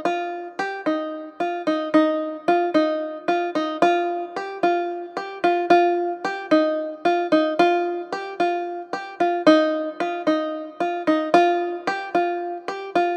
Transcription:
\new Staff \with { instrumentName = "Five-string banjo" } { \time 7/8 \key ees \major \tempo 4 = 112 f'4 g'8 ees'4 f'8 ees'8 | ees'4 f'8 ees'4 f'8 ees'8 | f'4 g'8 f'4 g'8 f'8 | f'4 g'8 ees'4 f'8 ees'8 |
f'4 g'8 f'4 g'8 f'8 | ees'4 f'8 ees'4 f'8 ees'8 | f'4 g'8 f'4 g'8 f'8 | }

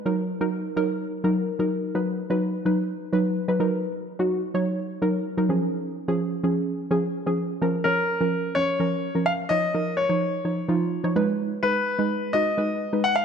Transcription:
<<
  \new Staff \with { instrumentName = "Grand piano" } { \time 4/4 \key ees \minor \tempo 4 = 127 r1 | r1 | r1 | r1 |
r8 bes'4. des''4. f''8 | ees''4 des''2~ des''8 r8 | r8 ces''4. ees''4. ges''16 f''16 | }
  \new Staff \with { instrumentName = "Synth pluck" } { \time 4/4 \key ees \minor <ges ees' bes'>8 r16 <ges ees' bes'>8 r16 <ges ees' bes'>8. r16 <ges ees' bes'>8 r16 <ges ees' bes'>8 r16 | <fis dis' b'>8 r16 <fis dis' b'>8 r16 <fis dis' b'>8. r16 <fis dis' b'>8 r16 <fis dis' b'>16 <ges ees' bes'>8~ | <ges ees' bes'>8 r16 <ges ees' ges'>8 r16 <ges ees' des''>8. r16 <ges ees' bes'>8 r16 <ges ees' bes'>16 <f des' aes'>8~ | <f des' aes'>8 r16 <f des' aes'>8 r16 <f des' aes'>8. r16 <f des' aes'>8 r16 <f des' aes'>8 r16 |
<f des' bes'>16 r16 <f des' des''>8 r16 <f des' bes'>8 r16 <f des' des''>16 r16 <f des' bes'>8 r16 <f des' bes'>8 r16 | <f ees' des''>16 r16 <f ees' bes'>8 r16 <f ees' des''>8 r16 <f ees' des''>16 r16 <f ees' f'>8 r16 <f ees' des''>16 <aes ees' ces''>8~ | <aes ees' ces''>16 r16 <aes ees' ces''>8 r16 <aes ees' ces''>8 r16 <aes ees' ges'>16 r16 <aes ees' ces''>8 r16 <aes ees' ces''>8 r16 | }
>>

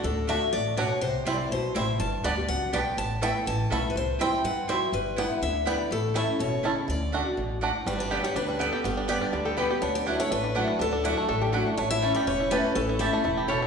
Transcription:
<<
  \new Staff \with { instrumentName = "Steel-string acoustic guitar" } { \time 4/4 \key d \major \tempo 4 = 245 a'4 e''4 d''4 cis''4 | c''4 d''4 c''4 e''4 | a''4 d''4 fis''4 g''4 | a''4 g''4 a''4 e''8. b'16 |
c''4 g''4 fis''4 e''4 | b'4 fis''4 e''4 d''4 | a'4 e''4 cis''4. r8 | d''2. r4 |
b'8 d''4 cis''8 b'4 a'4 | g'4 d''2~ d''8 r8 | cis''8 d''4 cis''8 b'2 | a'4 e''2 r4 |
cis''8 e''4 d''8 cis''4 b'4 | a'4 e''2~ e''8 r8 | }
  \new Staff \with { instrumentName = "Mandolin" } { \time 4/4 \key d \major r4 <a fis' d'' fis''>8 r4. <a fis' d'' fis''>8 r8 | r4 <c' e' c'' g''>8 r4. <c' e' c'' g''>8 r8 | r4 <b g' d'' a''>8 r4. <b g' d'' a''>8 r8 | r4 <cis' a' e'' b''>8 r4. <cis' a' e'' b''>8 r8 |
r4 <c' e' c'' g''>8 r4. <c' e' c'' g''>8 r8 | r4 <b e' b' g''>8 r4. <b e' b' g''>8 r8 | r4 <a e' cis'' a''>8 r4. <a e' cis'' a''>8 r8 | r4 <a fis' d'' fis''>8 r4. <a fis' d'' fis''>8 r8 |
r4 <b g' d'' g''>8 r4. <b g' d'' g''>8 r8 | r4 <b g' d'' g''>8 r4. <b g' d'' g''>8 r8 | r4 <a e' d'' fis''>8 r4. <a e' d'' fis''>8 r8 | r4 <a e' d'' fis''>8 r4. <a e' d'' fis''>8 r8 |
r4 <a e' cis'' a''>8 r4. <a e' cis'' a''>8 r8 | r4 <a e' cis'' a''>8 r4. <a e' cis'' a''>8 r8 | }
  \new Staff \with { instrumentName = "Resonator guitar played with a steel bar" } { \time 4/4 \key d \major r1 | r1 | r1 | r1 |
r1 | r1 | r1 | r1 |
r1 | r2 g'8 a'8 b'8. r16 | r1 | r2 a'8 g'8 fis'8. r16 |
r1 | r2 a'4 cis''8. r16 | }
  \new Staff \with { instrumentName = "Five-string banjo" } { \time 4/4 \key d \major r4 <a d'>8 r4. <a d'>8 r8 | r4 <g c' e'>8 r4. <g c' e'>8 r8 | r4 <g b d'>8 r4. <g b d'>8 r8 | r4 <a b e'>8 r4. <a b e'>8 r8 |
r4 <g c' e'>8 r4. <g c' e'>8 r8 | r4 <g b d'>8 r4. <g b d'>8 r8 | r4 <a cis' e'>8 r4. <a cis' e'>8 r8 | r4 <a d'>8 r4. <a d'>8 r8 |
g8 d'8 g'8 g8 d'8 g8 b8 g'8 | b8 d'8 g'8 d'8 g8 g'8 b8 g'8 | d'4 d'8 a8 d'8 d'8 d'8 d'8 | d'8 d'8 d'8 a8 d'8 d'8 d'8 d'8 |
a8 e'8 a8 g'8 cis'8 e'8 g'8 cis'8 | cis'8 e'8 g'8 a8 e'8 g'8 cis'8 e'8 | }
  \new Staff \with { instrumentName = "Steel-string acoustic guitar" } { \time 4/4 \key d \major << { r4 <d a d' fis'>4 r2 | r4 <e g c' e'>8 <c' e'>8 r2 | r4 <d g b g'>8 <b g'>8 r2 | r4 <e a b e'>4 r4 <e a b e'>8 <b e'>8 |
r4 <e g c' e'>8 <c' e'>8 r2 | r4 <g b e'>8 <b e'>8 r4 <g b e'>8 <b e'>8 | r4 <e a cis' e'>8 <cis' e'>8 r2 | r4 <d a d' fis'>8 <d' fis'>8 r2 |
r4 <d g b g'>8 <b g'>8 r4 <d g b g'>8 <b g'>8 | r4 <d g b g'>4 r4 <d g b g'>8 <b g'>8 | r4 <fis a d' e'>8 <d' e'>8 r4 <fis a d' e'>4 | r4 <fis a d' e'>4 r4 <fis a d' e'>8 <d' e'>8 |
r4 <e a cis' e'>4 r4 <e a cis' e'>8 <cis' e'>8 | r4 <e a cis' e'>8 <cis' e'>8 r2 | } \\ { d2 a,4 b,4 | c2 b,4 a,4 | g,2 fis,4 g,4 | a,2 e2 |
c2 e4 fis4 | g2 d2 | a,2 b,4 cis4 | d2 b,4 a,4 |
g,2 d2 | g,2 d2 | d2 a,2 | d2 a,2 |
a,2 e,2 | a,2 a,4 b,4 | } >> }
  \new Staff \with { instrumentName = "Upright bass" } { \clef bass \time 4/4 \key d \major d,2 a,,2 | c,4 c,4 b,,4 a,,4 | g,,4 d,4 cis,4 b,,4 | a,,2 a,,4 b,,4 |
c,2 g,2 | g,,2 d,2 | a,,2 e,,2 | d,2 a,,2 |
g,,2 d,2 | g,,2 d,2 | d,2 a,,2 | d,2 a,,2 |
a,,2 e,,2 | a,,2 e,,2 | }
>>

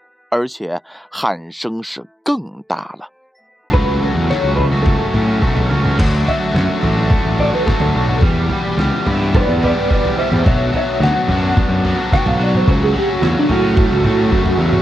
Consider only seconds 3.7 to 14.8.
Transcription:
<<
  \new Staff \with { instrumentName = "Clean electric guitar" } { \time 4/4 \key d \major \tempo 4 = 108 b'8 a'8 cis''8 b'8 a'4. r8 | r8 e''2 d''16 b'16 a'4 | r2 <b' d''>8 <b' d''>8 <b' d''>8 <c'' e''>8 | <cis'' e''>8 <cis'' e''>8 fis''4 r4 g''16 f''16 d''16 c''16 |
a'16 gis'16 g'16 fis'16 f'16 d'16 fis'2~ fis'8 | }
  \new Staff \with { instrumentName = "Overdriven electric guitar" } { \time 4/4 \key d \major <cis fis a cis' fis'>8 <fis a cis' fis'>8 <cis fis a cis' fis'>16 <a cis' fis'>8 <a cis' fis'>8. <fis a cis' fis'>16 <a cis' fis'>16 <cis fis a cis' fis'>16 <a cis' fis'>16 <fis a cis' fis'>16 <a cis' fis'>16 | <d a d' fis'>8 <d a d' fis'>16 <a d' fis'>16 <d a d' fis'>8 <d a d' fis'>16 <a d' fis'>8. <d a d' fis'>16 <a d' fis'>16 <d a d' fis'>8 <d a d' fis'>16 <a d' fis'>16 | <e, b, e g b g'>8 <e g b g'>16 <e g b g'>16 <e, b, e g b g'>8 <e g b g'>16 <e g b g'>8. <e g b g'>16 <e g b g'>16 <e, b, e g b g'>8 <e g b g'>16 <e g b g'>16 | <b, fis b d' fis'>8 <fis b d' fis'>16 <b d' fis'>16 <b, fis b d' fis'>8 <fis b d' fis'>16 <b d' fis'>8. <fis b d' fis'>16 <b d' fis'>16 <b, fis b d' fis'>8 <fis b d' fis'>16 <b d' fis'>16 |
<cis fis a cis' fis'>8 <fis a cis' fis'>16 <a cis' fis'>16 <cis fis a cis' fis'>8 <fis a cis' fis'>16 <a cis' fis'>8. <fis a cis' fis'>16 <a cis' fis'>16 <cis fis a cis' fis'>8 <fis a cis' fis'>16 <a cis' fis'>16 | }
  \new Staff \with { instrumentName = "Overdriven electric guitar" } { \clef bass \time 4/4 \key d \major fis4 fis8 a8 fis8 cis'8 a8 cis'8 | fis8 fis8 fis8 d'8 a8 fis8 fis8 fis8 | g8 g8 g8 e'8 b8 g8 g8 g8 | fis8 fis8 fis8 d'4 fis8 fis8 fis8 |
fis8 fis8 fis8 cis'8 a8 fis8 fis8 fis8 | }
  \new Staff \with { instrumentName = "Picked electric bass" } { \clef bass \time 4/4 \key d \major cis,8. e,16 r16 cis,8 cis,8 r16 a,8 b,,8 cis,8 | d,8 r8 fis,16 r16 a,,8 r16 a,,8 r8 d,16 b,,8 | e,8 r8 cis,16 r16 g,8. e,8 r4 e,16 | b,,8 r8 d,16 r16 fis,8 r16 fis,8 r8 b,,16 b,,8 |
cis,8 r8 e,16 r16 a,8. cis,16 a,8 fis,8 e,8 | }
  \new DrumStaff \with { instrumentName = "Drums" } \drummode { \time 4/4 <bd tomfh>8 tomfh8 sn8 tomfh8 <bd tomfh toml>8 <tomfh toml>8 bd16 tomfh8 toml16 | <cymc bd tomfh>8 tomfh8 sn8 tomfh8 <bd tomfh toml>8 tomfh8 <bd sn toml>16 tomfh8 toml16 | <bd tomfh>8 tomfh8 sn8 tomfh8 <bd tomfh toml>8 <tomfh toml>8 bd16 tomfh8 toml16 | <bd tomfh>8 tomfh8 sn8 tomfh8 <bd tomfh toml>8 tomfh8 <bd sn toml>16 tomfh8 toml16 |
<bd tomfh>8 tomfh8 sn8 tomfh8 <bd tomfh toml>8 <tomfh toml>8 bd16 tomfh8 toml16 | }
>>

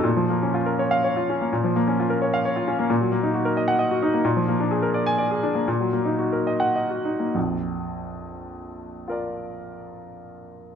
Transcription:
\new Staff \with { instrumentName = "Grand piano" } { \time 6/8 \key ees \dorian \tempo 4. = 81 << { r4. r16 f''8 r8. | r4. r16 f''8 r8. | r4. r16 ges''8 r8. | r4. r16 aes''8 r8. |
r4. r16 ges''8 r8. | r2. | <f' bes' d''>2. | } \\ { bes,16 f16 bes16 des'16 f'16 bes'16 des''8 des''16 f'16 des'16 bes16 | bes,16 f16 bes16 des'16 f'16 bes'16 des''8 des''16 f'16 des'16 bes16 | bes,16 ges16 bes16 ees'16 ges'16 bes'16 ees''8 ees''16 ges'16 ees'16 bes16 | bes,16 f16 bes16 d'16 aes'16 bes'16 d''8 d''16 aes'16 d'16 bes16 |
bes,16 ges16 bes16 ees'16 ges'16 bes'16 ees''8 ees''16 ges'16 ees'16 bes16 | <bes,, f,>2.~ | <bes,, f,>2. | } >> }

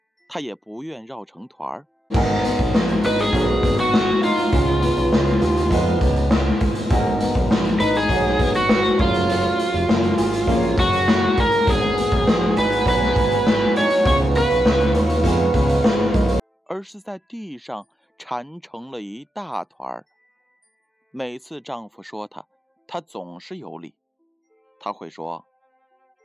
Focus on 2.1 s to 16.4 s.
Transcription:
<<
  \new Staff \with { instrumentName = "Analog synth pad" } { \time 4/4 \key gis \dorian \tempo 4 = 101 r1 | r1 | r1 | r1 |
<gis' fis'' gis''>1 | <b' eis'' cis'''>1 | }
  \new Staff \with { instrumentName = "Electric slide guitar" } { \time 4/4 \key gis \dorian r4. b'16 gis'4 fis'8. eis'8~ | eis'2~ eis'8 r4. | r4. b'16 gis'4 fis'8. eis'8~ | eis'2~ eis'8 fis'4 ais'8 |
gis'4. b'8 b'4. cis''8 | cis''8 b'4 r2 r8 | }
  \new Staff \with { instrumentName = "Upright piano" } { \time 4/4 \key gis \dorian << { r1 | r1 | r1 | r1 |
r1 | r2. <dis' gis'>16 <eis' b'>16 <ais' dis''>16 <gis' cis''>16 | } \\ { <b dis' fis' ais'>4. r8 <b dis' fis' ais' b'>4. r8 | <b dis' eis' gis'>4. r8 <b dis' eis' b'>4. r8 | <b dis' fis' gis' ais'>4. r8 <b dis' fis' cis''>4. <cis' eis' gis' ais'>8~ | <cis' eis' gis' ais'>4 r4 <cis' gis' cis'' eis''>4. r8 |
<b dis' fis' gis' ais'>4. r8 <b dis' fis' b'>4. r8 | <b dis' eis' gis'>4. r8 <b dis' eis' gis'>4. r8 | } >> }
  \new Staff \with { instrumentName = "Nylon-string guitar" } { \time 4/4 \key gis \dorian gis,8 b8 fis8 dis'8 fis8 b8 fis8 dis'8 | cis8 b8 gis8 eis'8 gis8 b8 gis8 eis'8 | gis,8 b8 fis8 dis'8 fis8 b8 fis8 fis8 | fis8 eis'8 ais8 gis'8 ais4 ais8 gis'8 |
gis,8 b8 fis8 dis'8 fis8 b8 fis8 dis'8 | cis8 b8 gis8 eis'8 gis8 b8 gis8 eis'8 | }
  \new Staff \with { instrumentName = "Picked electric bass" } { \clef bass \time 4/4 \key gis \dorian gis,,8. b,,16 ais,,8 gis,,8 b,,8 gis,,4 r8 | cis,8. b,,16 cis,8 dis,8 eis,8 cis,4 r8 | gis,,8. b,,16 ais,,8 gis,,8 b,,8 gis,,4 fis,,8~ | fis,,8 r16 eis,,16 fis,,8 gis,,8 ais,,8 fis,,4 r8 |
gis,,8. b,,16 ais,,8 gis,,8 b,,8 gis,,4 r8 | cis,8. b,,16 cis,8 dis,8 eis,8 cis,8 gis,,8 b,,8 | }
  \new DrumStaff \with { instrumentName = "Drums" } \drummode { \time 4/4 <cymc bd>8 hh16 <hh bd>16 sn16 hh16 hh16 hh16 <hh bd>8 <hh bd>16 hh16 sn8 hh16 hh16 | <hh bd>8 hh16 hh16 sn16 hh16 hh16 hh16 <hh bd>8 <hh bd>16 hh16 sn8 <hh bd>16 hh16 | <hh bd>8 hh16 <hh bd>16 sn16 hh16 hh16 hh16 <hh bd>16 sn16 <hh bd>16 hh16 sn16 hh16 <hho bd>16 hh16 | hh16 hh16 hh16 hh16 sn16 hh16 hh16 hh16 <hh bd>16 hh16 <hh bd>16 hh16 sn8 <hh bd>16 hh16 |
<hh bd>8 hh16 <hh bd>16 sn8 hh16 hh16 <hh bd>16 sn16 <hh bd>16 hh16 sn8 hh16 hh16 | <hh bd>8 hh16 hh16 sn16 hh16 hh16 hh16 <hh bd>8 <hh bd>16 hh16 sn8 <hh bd>16 hh16 | }
>>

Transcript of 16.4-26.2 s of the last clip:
而是在地上缠成了一大团儿。每次丈夫说她，她总是有理，她会说。